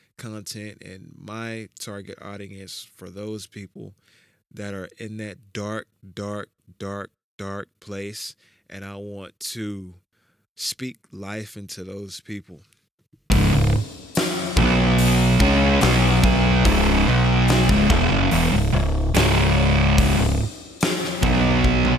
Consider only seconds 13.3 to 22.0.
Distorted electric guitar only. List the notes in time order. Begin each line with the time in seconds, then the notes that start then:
Already playing: C#2 G#2 C#3
13.53 C#2 G#2
14.57 B2 F#3 B3
15.41 C#3 G#3 C#4
15.80 B2 F#3 B3
16.23 B2 F#3 B3
16.66 C#2 G#2 C#3
17.07 B2 F#3 B3
17.70 C#2 G#2
17.91 E2 B2
18.10 F#2 C#3
18.32 E2 B2
18.53 C#2 G#2
18.73 C#2 G#2
19.15 C#2 G#2 C#3
20.18 C#2 G#2
21.22 B2 F#3 B3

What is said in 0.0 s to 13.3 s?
content and my target audience for those people that are in that dark, dark, dark, dark place. And I want to speak life into those people.